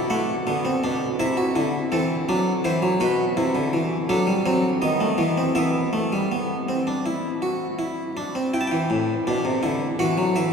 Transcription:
harpsichord
Already playing: B2
0.10 A3 F#5
0.47 D3 B3
0.65 C4
0.84 B2 D4
1.19 C3 E4 E5
1.37 F#4
1.56 D3 E4
1.92 E3 C4 A4
2.29 F#3 D4
2.64 E3 E4 C5
2.82 F#3
3.00 B2 F#4 B4
3.37 C3 E4
3.55 D3
3.73 E3
4.09 F#3 D4 A4
4.27 G3
4.46 F#3 C4
4.82 D#3 B3 D#5
5.01 A3
5.18 E3 B3
5.38 C4
5.55 E3 B3 E5
5.93 A3
6.12 G3
6.32 B3
6.69 C4
6.87 D4
7.06 E4
7.42 F#4
7.79 E4
8.17 D4
8.35 C4
8.54 E4 G5
8.61 A5
8.67 G5
8.72 E3
8.90 A2
9.27 B2 D4
9.45 C3
9.63 D3 E4
9.99 E3 F#4 F#5
10.18 F#3
10.36 E3 E5

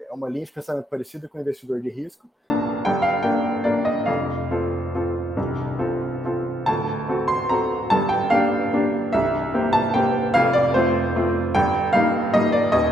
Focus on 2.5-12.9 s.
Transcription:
upright piano
Already playing: A#1 A#2 A#3 D4 A#4 F5 A5 A#5
2.85 G1 G2 G5
3.02 F5
3.23 A#3 D4 A#4 G5
3.64 A#3 D4 A#4 D5
3.85 D#5
4.06 F1 F2 F5
4.51 C4 F4 A4
4.95 C4 F4 A4
5.37 C1 C2
5.79 C4 F4 A4
6.25 C4 F4 A4
6.66 D1 D2 A5
7.08 C4 F#4 A4
7.28 C6
7.49 C4 F#4 A4 A#5
7.90 G1 G2 A5
8.09 G5
8.30 A#3 D4 G4 F5
8.73 A#3 D4 G4
9.13 C1 C2 E5
9.54 A#3 C4 G4
9.73 A5
9.94 A#3 C4 G4 G5
10.34 F1 F2 F5
10.53 D5
10.74 A3 C4 F4 C5
11.16 A3 C4 F4
11.55 G1 G2 G5
11.93 G3 A#3 D#4 F5
12.34 G3 A#3 D#4 D#5
12.52 D5
12.72 D#1 D#2 D#5

